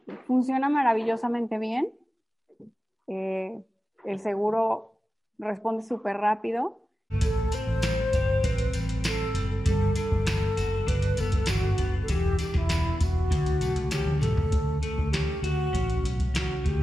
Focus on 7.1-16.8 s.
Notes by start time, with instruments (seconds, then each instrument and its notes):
Already playing: clean electric guitar A3 C#4 F#4
7.21 fingered electric bass A1, clean electric guitar A2, alto flute A4, kick, closed hi-hat, tambourine
7.52 clean electric guitar C4, alto flute C5, closed hi-hat, tambourine
7.67 fingered electric bass A1
7.82 clean electric guitar G3, snare, closed hi-hat, tambourine
8.13 fingered electric bass G1, clean electric guitar G4, kick, closed hi-hat, tambourine
8.43 fingered electric bass A1, clean electric guitar C4, alto flute B4, kick, closed hi-hat, tambourine
8.58 closed hi-hat
8.73 fingered electric bass A1, clean electric guitar G3, closed hi-hat, tambourine
8.89 closed hi-hat
9.04 clean electric guitar C4, alto flute A4, snare, closed hi-hat, tambourine
9.34 fingered electric bass F#1, clean electric guitar G3, closed hi-hat, tambourine
9.66 fingered electric bass G1, clean electric guitar G3, alto flute A4, kick, closed hi-hat, tambourine
9.95 clean electric guitar D4, alto flute A4, closed hi-hat, tambourine
10.12 fingered electric bass G1, kick
10.26 clean electric guitar B3, snare, closed hi-hat, tambourine
10.57 fingered electric bass F#1, clean electric guitar F#4, closed hi-hat, tambourine
10.87 fingered electric bass G1, clean electric guitar D4, alto flute B4, kick, closed hi-hat
11.02 closed hi-hat
11.17 fingered electric bass F#1, clean electric guitar B3, alto flute A4, closed hi-hat, tambourine
11.32 kick, closed hi-hat
11.46 fingered electric bass G1, clean electric guitar D4, alto flute F#4, snare, closed hi-hat, tambourine
11.78 fingered electric bass F#1, clean electric guitar B3, kick, closed hi-hat, tambourine
12.03 alto flute A4
12.08 fingered electric bass E1, clean electric guitar E3, alto flute G4, kick, closed hi-hat, tambourine
12.39 clean electric guitar D4, alto flute G4, closed hi-hat, tambourine
12.54 fingered electric bass E1, alto flute E4, kick, snare
12.69 clean electric guitar B3, snare, closed hi-hat, tambourine
13.01 fingered electric bass E1, alto flute F#4, kick, closed hi-hat, tambourine
13.31 fingered electric bass D2, clean electric guitar D3, kick, closed hi-hat, tambourine
13.46 fingered electric bass D2, closed hi-hat
13.61 fingered electric bass B1, clean electric guitar A3, closed hi-hat, tambourine
13.76 fingered electric bass C#2, closed hi-hat
13.91 clean electric guitar C#4, alto flute G4, snare, closed hi-hat, tambourine
14.06 fingered electric bass D2, high tom
14.21 fingered electric bass B1, clean electric guitar A3, alto flute A4, closed hi-hat, mid tom, tambourine
14.37 fingered electric bass C#2, floor tom
14.52 fingered electric bass D2, kick, closed hi-hat
14.82 clean electric guitar A3, alto flute A4, closed hi-hat
14.98 fingered electric bass D2, kick
15.12 clean electric guitar C#4, alto flute G4, snare, closed hi-hat
15.43 fingered electric bass D2, alto flute F#4, clean electric guitar F#4, closed hi-hat
15.73 fingered electric bass A1, clean electric guitar C#4, kick, closed hi-hat
15.90 closed hi-hat
16.03 fingered electric bass B1, closed hi-hat
16.20 kick, closed hi-hat
16.34 fingered electric bass C#2, clean electric guitar C#4, alto flute F#4, snare, closed hi-hat
16.64 fingered electric bass D2, clean electric guitar A3, alto flute G4, kick, closed hi-hat